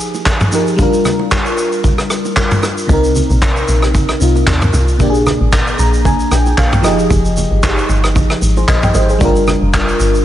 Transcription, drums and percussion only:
0.00 shaker
0.14 low bongo, shaker
0.26 kick, clap, high bongo, shaker
0.41 mid tom, shaker
0.52 high bongo, low bongo, shaker
0.67 shaker
0.79 kick, low conga, shaker
0.93 shaker
1.05 cross-stick, low bongo, low conga, shaker
1.19 low bongo
1.31 kick, clap, high bongo, shaker
1.46 shaker
1.58 shaker
1.72 shaker
1.84 kick, low conga, shaker
1.98 cross-stick, shaker
2.10 cross-stick, shaker
2.25 low bongo, shaker
2.37 kick, clap, high bongo, shaker
2.51 mid tom, shaker
2.63 cross-stick, high bongo, low bongo, shaker
2.78 shaker
2.89 kick, low conga, shaker
3.04 shaker
3.16 low conga, shaker
3.30 shaker
3.42 kick, clap, high bongo, shaker
3.56 shaker
3.68 shaker
3.82 cross-stick, shaker
3.94 kick, low conga, shaker
4.09 cross-stick, shaker
4.21 shaker
4.36 low bongo, shaker
4.47 kick, clap, high bongo, shaker
4.62 mid tom, shaker
4.73 high bongo, low bongo, shaker
4.88 shaker
5.00 kick, low conga, shaker
5.14 shaker
5.26 cross-stick, low conga, shaker
5.52 kick, clap, high bongo, shaker
5.67 shaker
5.79 shaker
5.94 shaker
6.05 kick, low conga, shaker
6.20 shaker
6.32 cross-stick, shaker
6.46 low bongo, shaker
6.58 kick, clap, high bongo, shaker
6.72 mid tom, shaker
6.84 cross-stick, high bongo, low bongo, shaker
6.99 shaker
7.10 kick, low conga, shaker
7.25 shaker
7.37 low conga, shaker
7.63 kick, clap, high bongo, shaker
7.78 shaker
7.89 shaker
8.04 cross-stick, shaker
8.15 kick, low conga, shaker
8.30 cross-stick, shaker
8.42 shaker
8.57 low bongo, shaker
8.68 kick, clap, high bongo, shaker
8.83 mid tom, shaker
8.95 high bongo, low bongo, shaker
9.09 shaker
9.21 kick, low conga, shaker
9.36 shaker
9.47 cross-stick, low conga, shaker
9.74 kick, clap, high bongo, shaker
9.88 shaker
10.00 shaker
10.15 shaker

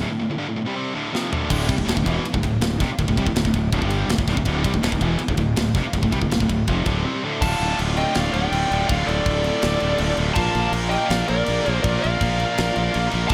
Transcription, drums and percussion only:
1.15 snare
1.33 floor tom
1.50 kick, crash
1.69 kick, ride
1.78 kick
1.88 snare, ride
1.97 kick
2.06 kick, ride
2.25 ride
2.34 kick
2.43 kick, ride
2.61 snare, ride
2.80 kick, snare, ride
2.98 kick, ride
3.08 kick
3.17 kick, ride
3.27 kick
3.36 snare, ride
3.45 kick
3.54 kick, ride
3.72 kick, ride
3.82 kick
3.90 ride
4.09 snare, ride
4.18 kick
4.27 kick, snare, ride
4.37 kick
4.45 kick, ride
4.64 kick, ride
4.74 kick
4.83 snare, ride
4.92 kick
5.01 kick, ride
5.19 ride
5.28 kick
5.37 kick, ride
5.56 snare, ride
5.75 kick, snare, ride
5.93 kick, ride
6.03 kick
6.12 kick, ride
6.22 kick
6.31 snare, ride
6.40 kick
6.49 kick, ride
6.68 kick, ride
6.86 kick, ride
7.42 kick, crash
7.61 crash
7.79 crash
7.97 crash
8.15 snare, crash
8.34 crash
8.53 crash
8.72 crash
8.89 kick, crash
9.09 crash
9.26 kick, crash
9.44 crash
9.62 snare, crash
9.80 crash
9.98 crash
10.17 crash
10.35 kick, crash
10.55 crash
10.73 crash
10.91 crash
11.10 snare, crash
11.28 crash
11.46 crash
11.66 crash
11.84 kick, crash
12.04 crash
12.21 kick, crash
12.40 crash
12.58 snare, crash
12.76 crash
12.94 crash
13.11 crash
13.29 kick, crash

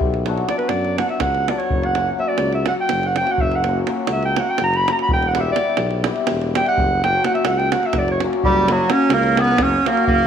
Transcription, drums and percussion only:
0.00 davul low
0.14 davul high
0.26 davul high
0.38 davul high
0.49 davul high
0.59 davul high
0.69 davul high
0.85 davul high
0.98 davul high
1.09 davul high
1.20 davul high, davul low
1.35 davul high
1.48 davul high
1.60 davul high
1.70 davul low
1.83 davul high
1.95 davul high
2.38 davul high
2.53 davul high
2.66 davul high
2.89 davul high
3.03 davul high
3.16 davul high
3.27 davul high
3.38 davul low
3.52 davul high
3.64 davul high
3.87 davul high
4.07 davul high
4.23 davul high
4.36 davul high
4.58 davul high
4.74 davul high
4.88 davul high
4.99 davul high
5.09 davul low
5.22 davul high
5.35 davul high
5.56 davul high
5.77 davul high
5.91 davul high
6.04 davul high
6.16 davul high
6.27 davul high
6.41 davul high
6.55 davul high
6.66 davul high
6.77 davul low
7.04 davul high
7.24 davul high
7.35 davul high
7.45 davul high
7.60 davul high
7.72 davul high
7.83 davul high
7.93 davul high, davul low
8.08 davul high
8.20 davul high
8.33 davul high
8.43 davul low
8.68 davul high
8.90 davul high
9.10 davul high
9.23 davul high
9.37 davul high
9.58 davul high, davul low
9.86 davul high
9.97 davul high
10.07 davul low

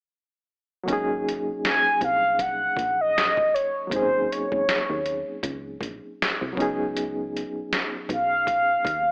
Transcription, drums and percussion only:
0.88 kick, closed hi-hat
1.29 closed hi-hat
1.65 snare, closed hi-hat
2.01 kick, closed hi-hat
2.39 kick, closed hi-hat
2.77 kick, closed hi-hat
3.18 snare, closed hi-hat
3.37 kick
3.56 closed hi-hat
3.91 kick, closed hi-hat
4.32 closed hi-hat
4.52 kick
4.69 snare, closed hi-hat
5.06 closed hi-hat
5.43 kick, closed hi-hat
5.81 kick, closed hi-hat
6.22 snare, closed hi-hat
6.57 kick, closed hi-hat
6.97 closed hi-hat
7.37 closed hi-hat
7.73 snare, closed hi-hat
8.09 kick, closed hi-hat
8.47 kick, closed hi-hat
8.85 kick, closed hi-hat

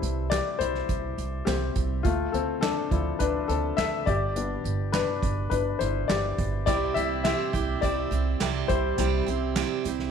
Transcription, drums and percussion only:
0.03 closed hi-hat
0.31 snare, clap, closed hi-hat
0.61 closed hi-hat
0.75 snare
0.89 kick, closed hi-hat
1.18 closed hi-hat
1.47 snare, clap, closed hi-hat
1.75 kick, closed hi-hat
2.05 kick, closed hi-hat
2.34 closed hi-hat
2.62 snare, clap, closed hi-hat
2.91 kick, closed hi-hat
3.20 kick, closed hi-hat
3.49 closed hi-hat
3.78 snare, clap, closed hi-hat
4.07 kick, closed hi-hat
4.36 closed hi-hat
4.65 closed hi-hat
4.93 snare, clap, closed hi-hat
5.23 kick, closed hi-hat
5.51 kick, closed hi-hat
5.81 closed hi-hat
6.09 snare, clap, closed hi-hat
6.38 kick, closed hi-hat
6.67 kick, closed hi-hat
6.96 closed hi-hat
7.25 snare, clap, closed hi-hat
7.54 kick, closed hi-hat
7.83 kick, closed hi-hat
8.12 closed hi-hat
8.40 snare, clap, closed hi-hat
8.69 kick, closed hi-hat
8.98 closed hi-hat
9.28 closed hi-hat
9.56 snare, clap, closed hi-hat
9.85 closed hi-hat
9.99 snare

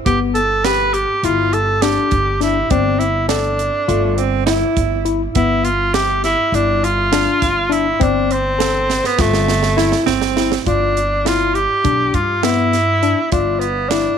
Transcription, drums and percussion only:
0.06 kick, closed hi-hat
0.35 closed hi-hat
0.65 snare, closed hi-hat
0.94 closed hi-hat
1.24 closed hi-hat
1.53 closed hi-hat
1.82 snare, closed hi-hat
2.11 kick, closed hi-hat
2.41 snare, closed hi-hat
2.70 kick, closed hi-hat
3.01 closed hi-hat
3.29 snare, closed hi-hat
3.59 closed hi-hat
3.89 closed hi-hat
4.18 closed hi-hat
4.47 snare, closed hi-hat
4.77 kick, closed hi-hat
5.06 closed hi-hat
5.35 kick, closed hi-hat
5.65 closed hi-hat
5.94 snare, closed hi-hat
6.24 snare, closed hi-hat
6.54 closed hi-hat
6.84 closed hi-hat
7.13 snare, closed hi-hat
7.42 kick, snare, closed hi-hat
7.72 closed hi-hat
8.01 kick, closed hi-hat
8.31 closed hi-hat
8.60 snare, closed hi-hat
8.90 snare
9.04 snare
9.18 kick, snare
9.34 snare
9.48 snare
9.63 snare
9.78 snare
9.92 snare
10.07 snare
10.22 snare
10.37 snare
10.52 snare
10.66 kick, closed hi-hat
10.97 closed hi-hat
11.26 snare, closed hi-hat
11.55 closed hi-hat
11.85 kick, closed hi-hat
12.14 kick, closed hi-hat
12.43 snare, closed hi-hat
12.73 snare, closed hi-hat
13.03 closed hi-hat
13.32 kick, closed hi-hat
13.61 closed hi-hat
13.91 snare, closed hi-hat

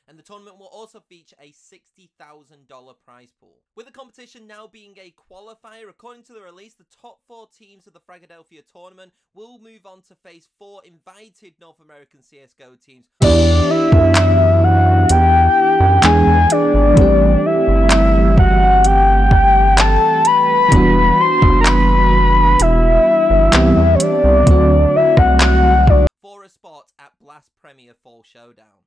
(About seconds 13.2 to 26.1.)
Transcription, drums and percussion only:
13.22 kick, closed hi-hat, crash
13.92 kick
14.15 clap, closed hi-hat
15.09 closed hi-hat
16.03 clap, closed hi-hat
16.50 closed hi-hat
16.97 kick, closed hi-hat
17.90 clap, closed hi-hat
18.38 kick
18.84 closed hi-hat
19.31 kick
19.78 clap, closed hi-hat
20.25 closed hi-hat
20.72 kick, closed hi-hat
21.42 kick
21.66 clap, closed hi-hat
22.60 closed hi-hat
23.53 clap, closed hi-hat
24.00 closed hi-hat
24.47 kick, closed hi-hat
25.17 kick, cross-stick
25.41 clap, closed hi-hat
25.87 kick

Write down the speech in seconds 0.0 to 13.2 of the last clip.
And the tournament will also feature a $60,000 prize pool. With the competition now being a qualifier, according to the release, the top four teams of the Fragadelphia tournament will move on to face four invited North American CSGO teams